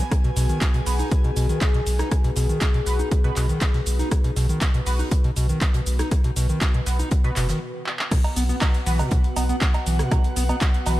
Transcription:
Already playing: B3 F#4 B4 G#5
0.11 G#4, kick, cross-stick, closed hi-hat, shaker
0.24 B2, closed hi-hat
0.36 B1 B2, snare, closed hi-hat, open hi-hat, shaker
0.49 D#3, closed hi-hat, shaker
0.61 kick, snare, clap, closed hi-hat, shaker
0.74 B2, closed hi-hat
0.86 B1 B3 F#4 B4, open hi-hat, shaker
0.99 D#4, closed hi-hat, shaker
1.11 kick, closed hi-hat, shaker
1.24 B2, closed hi-hat
1.36 B1 B2, closed hi-hat, open hi-hat, shaker
1.49 D#3, closed hi-hat, shaker
1.61 kick, snare, clap, closed hi-hat, shaker
1.74 B2, snare, closed hi-hat
1.86 B1, closed hi-hat, open hi-hat, shaker
1.99 D#4, cross-stick, snare, closed hi-hat, shaker
2.11 kick, cross-stick, closed hi-hat, shaker
2.24 B2, closed hi-hat
2.36 B1 B2, snare, closed hi-hat, open hi-hat, shaker
2.49 D#3, closed hi-hat, shaker
2.61 kick, snare, clap, closed hi-hat, shaker
2.74 B2, closed hi-hat
2.86 B1 B3 F#4 B4, snare, closed hi-hat, open hi-hat, shaker
2.99 D#4, closed hi-hat, shaker
3.11 kick, closed hi-hat, shaker
3.24 B2 B3 F#4 B4, closed hi-hat
3.36 B1 B2, clap, closed hi-hat, open hi-hat, shaker
3.49 D#3, closed hi-hat, shaker
3.61 kick, snare, clap, closed hi-hat, shaker
3.74 B2, snare, closed hi-hat
3.86 B1, closed hi-hat, open hi-hat, shaker
3.99 D#4, snare, closed hi-hat, shaker
4.11 kick, cross-stick, closed hi-hat, shaker
4.24 B2, closed hi-hat
4.36 B1 B2, snare, closed hi-hat, open hi-hat, shaker
4.49 D#3, closed hi-hat, shaker
4.61 kick, snare, clap, closed hi-hat, shaker
4.74 B2, closed hi-hat
4.86 B1 B3 F#4 B4, open hi-hat, shaker
4.99 D#4, closed hi-hat, shaker
5.11 kick, closed hi-hat, shaker
5.24 B2, closed hi-hat
5.36 B1 B2, closed hi-hat, open hi-hat, shaker
5.49 D#3, closed hi-hat, shaker
5.61 kick, snare, clap, closed hi-hat, shaker
5.74 B2, closed hi-hat
5.86 B1, open hi-hat, shaker
5.99 D#4, cross-stick, snare, closed hi-hat, shaker
6.11 kick, cross-stick, closed hi-hat, shaker
6.24 B2, closed hi-hat
6.36 B1 B2, snare, closed hi-hat, open hi-hat, shaker
6.49 D#3, closed hi-hat, shaker
6.61 kick, snare, clap, closed hi-hat, shaker
6.74 B2, closed hi-hat
6.86 B1 B3 F#4 B4, snare, closed hi-hat, open hi-hat, shaker
6.99 D#4, closed hi-hat, shaker
7.11 kick, closed hi-hat, shaker
7.24 B2 B3 F#4 B4, closed hi-hat
7.36 F#1 B2, snare, clap, closed hi-hat, open hi-hat, shaker
7.49 D#3, snare, closed hi-hat, shaker
7.86 clap
7.99 clap
8.11 B2 B3 F#4 B4, kick, cross-stick, closed hi-hat, crash, shaker
8.23 F#5, closed hi-hat, cowbell
8.30 B4
8.36 B1 B3 F#4, snare, closed hi-hat, open hi-hat, shaker
8.49 B3, closed hi-hat, shaker
8.61 kick, snare, clap, closed hi-hat, cowbell, shaker
8.74 closed hi-hat
8.86 B1 E3 B3 F#4 B4, open hi-hat, shaker
8.99 B2, closed hi-hat, cowbell, shaker
9.11 B2, kick, closed hi-hat, shaker
9.24 closed hi-hat
9.36 B1 B3, closed hi-hat, open hi-hat, cowbell, shaker
9.49 B3, closed hi-hat, shaker
9.61 kick, snare, clap, closed hi-hat, shaker
9.74 snare, closed hi-hat, cowbell
9.86 B1 E3, closed hi-hat, open hi-hat, shaker
9.99 B2, cross-stick, snare, closed hi-hat, shaker
10.11 B2, kick, cross-stick, closed hi-hat, cowbell, shaker
10.24 closed hi-hat
10.36 B1 B3, snare, closed hi-hat, open hi-hat, shaker
10.49 B3, closed hi-hat, cowbell, shaker
10.61 kick, snare, clap, closed hi-hat, shaker
10.74 closed hi-hat
10.86 B1 E3 B3 F#4 B4, snare, closed hi-hat, open hi-hat, cowbell, shaker

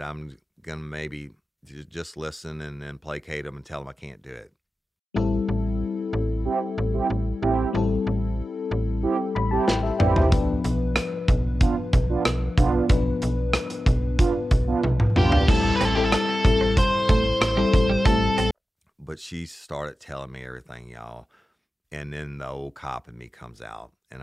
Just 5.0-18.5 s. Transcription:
5.14 A1 G3 C4 E4 A4
5.49 A1
6.13 A1
6.45 C4 E4 G4
6.78 A1
6.94 C4 E4 G4
7.10 A1
7.42 A1 C4 E4 G4
7.73 A1 G3 C4 E4 A4
8.07 A1
8.71 A1
9.03 C4 E4 G4
9.35 A1 B5
9.51 C4 E4 G4 A5
9.68 A1 E4 C5 G5, snare
9.83 G4 E5
9.99 A1 C4 E4 G4 B4 D5 G5, mid tom
10.15 G4 E5, floor tom
10.31 B1 F3 B3 D4 B4, kick, closed hi-hat
10.64 B1, closed hi-hat
10.96 cross-stick, closed hi-hat
11.28 B1, kick, closed hi-hat
11.61 B3 D4 F4, kick, closed hi-hat
11.93 B1, kick, closed hi-hat
12.09 B3 D4 F4
12.25 B1, cross-stick, closed hi-hat
12.58 B1 B3 D4 F4, kick, closed hi-hat
12.89 B1 F3 B3 D4 B4, kick, closed hi-hat
13.22 B1, closed hi-hat
13.54 cross-stick, closed hi-hat
13.70 closed hi-hat
13.86 B1, kick, closed hi-hat
14.18 B3 D4 F4, kick, closed hi-hat
14.51 B1, kick, closed hi-hat
14.67 B3 D4 F4
14.83 B1, high tom
15.00 mid tom
15.15 B1 F3 B3 D4 F4 G4 B4, mid tom
15.32 floor tom
15.47 A1 G3 A3 C4 E4 A4, kick, crash
15.76 B4
15.80 A1 C4, closed hi-hat
15.85 A4
15.95 G3 C4 E4 G4 A4, muted clean electric guitar stroke
16.04 A4
16.12 D4 A4, cross-stick, closed hi-hat
16.29 muted clean electric guitar stroke
16.45 A1 G3 C4 E4 A4, kick, closed hi-hat
16.61 C4
16.77 C5, kick, closed hi-hat
17.09 A1 A3, kick, closed hi-hat
17.41 A1 C5, cross-stick, closed hi-hat
17.57 G3 C4 E4 A4
17.74 A1, muted clean electric guitar stroke, kick, closed hi-hat
17.90 G3
18.05 A1 G3 A3 C4 E4 A4, kick, closed hi-hat
18.38 A1 C4, closed hi-hat

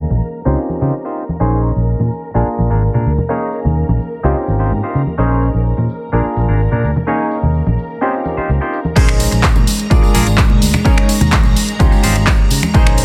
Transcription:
Already playing: A#3 C#4 D#4 G#4 A#4 A#5
0.10 A#1, muted clean electric guitar stroke, tambourine, high conga
0.22 tambourine
0.35 tambourine
0.45 C#2 C4 C#4 D#4 F4 G4 C5, tambourine
0.59 tambourine
0.69 muted clean electric guitar stroke, tambourine, high conga
0.81 C#3 D#4 F4 G4 C5, tambourine
0.94 tambourine
1.05 D#4 F4 G4 C5
1.16 tambourine
1.28 tambourine, high conga
1.40 A#1 C#4 D#4 G#4 A#4 C5 A#5 C6, tambourine
1.52 tambourine
1.64 tambourine
1.76 A#1, tambourine
1.88 tambourine
1.99 A#2, muted clean electric guitar stroke, tambourine, high conga
2.12 tambourine
2.24 tambourine
2.34 A#1 A#3 D4 F4 G#4 A#4, tambourine
2.48 tambourine
2.58 A#1, muted clean electric guitar stroke, tambourine, high conga
2.70 G#1 D4 G#4 A#4, tambourine
2.83 tambourine
2.94 A#2 D4 G#4 A#4, low conga
3.06 D2, tambourine
3.18 tambourine, high conga, low conga
3.29 A#3 C#4 D#4 G#4 A#4 C#5, tambourine
3.41 tambourine
3.53 tambourine
3.65 D#2, tambourine, low conga
3.77 tambourine
3.89 A#1, muted clean electric guitar stroke, tambourine, high conga
4.00 tambourine
4.13 tambourine
4.23 C#2 C4 C#4 D#4 F4 G4 C5, tambourine
4.36 tambourine
4.47 G#1, muted clean electric guitar stroke, tambourine, high conga
4.59 D#4 F4 G4 C5, tambourine
4.71 G#2, tambourine
4.83 D#4 F4 G4 C5
4.95 C#3, tambourine
5.07 tambourine, high conga
5.18 A#1 C#4 D#4 G#4 A#4 C5, tambourine
5.31 tambourine
5.43 tambourine
5.54 A#1, tambourine
5.66 tambourine
5.77 A#2, muted clean electric guitar stroke, tambourine, high conga
5.90 tambourine
6.02 tambourine
6.12 A#1 A#3 D4 F4 G#4 A#4, tambourine
6.25 tambourine
6.36 A#1, muted clean electric guitar stroke, tambourine, high conga
6.49 G#1 D4 G#4 A#4, tambourine
6.60 tambourine
6.72 A#2 D4 G#4 A#4, low conga
6.84 D2, tambourine
6.96 tambourine, high conga, low conga
7.07 A#3 C#4 D#4 G#4 A#4 C#5, tambourine
7.19 tambourine
7.31 tambourine
7.43 D#2, tambourine, low conga
7.54 tambourine
7.66 A#1, muted clean electric guitar stroke, tambourine, high conga
7.79 tambourine
7.90 tambourine
8.01 C4 C#4 D#4 F4 G4 C5, tambourine
8.14 tambourine
8.25 muted clean electric guitar stroke, tambourine, high conga
8.37 D#4 F4 G4 C5, muted fingered electric bass stroke, tambourine
8.49 C#2, tambourine
8.61 D#4 F4 G4 C5, tambourine
8.73 tambourine
8.85 tambourine, high conga
8.96 A#1 G#3 C#4 D#4 G#4 A#4 C5 A#5, kick, closed hi-hat, crash, tambourine
9.09 finger snap, closed hi-hat, tambourine
9.20 muted clean electric guitar stroke, open hi-hat, tambourine
9.31 A#1, muted clean electric guitar stroke, closed hi-hat, tambourine
9.43 kick, clap, closed hi-hat, tambourine
9.56 A#2, muted clean electric guitar stroke, tambourine, high conga
9.67 open hi-hat, tambourine
9.79 closed hi-hat, tambourine
9.90 A#1 D4 F4 G#4 A#4 D5, kick, closed hi-hat, tambourine
10.03 muted clean electric guitar stroke, tambourine
10.14 A#1 D4 F4 G#4 A#4, open hi-hat, tambourine, high conga
10.27 G#1, closed hi-hat, tambourine
10.38 muted clean electric guitar stroke, kick, clap, closed hi-hat, tambourine
10.50 A#2, muted clean electric guitar stroke, low conga
10.62 D2, open hi-hat, tambourine
10.74 finger snap, tambourine, high conga, low conga
10.85 C#4 D#4 G#4 A#4 C#5, kick, closed hi-hat, tambourine
10.98 finger snap, closed hi-hat
11.09 muted clean electric guitar stroke, open hi-hat, tambourine
11.21 D#2, muted clean electric guitar stroke, closed hi-hat, tambourine, low conga
11.31 kick, clap, closed hi-hat, tambourine
11.44 A#1, muted clean electric guitar stroke, tambourine, high conga
11.56 open hi-hat, tambourine
11.68 closed hi-hat, tambourine
11.79 C#2 C#4 D#4 F4 G4 C6, kick, closed hi-hat, tambourine
11.92 muted clean electric guitar stroke, tambourine
12.03 G#1 D#4 F4 G4 C5, open hi-hat, tambourine, high conga
12.15 closed hi-hat, tambourine
12.27 G#2, muted clean electric guitar stroke, kick, clap, closed hi-hat, tambourine
12.39 muted clean electric guitar stroke
12.50 C#3, open hi-hat, tambourine
12.63 finger snap, closed hi-hat, tambourine, high conga
12.74 A#1 C#4 D#4 G#4 A#4 C5, kick, closed hi-hat, tambourine
12.86 finger snap, closed hi-hat, tambourine
12.98 muted clean electric guitar stroke, open hi-hat, tambourine

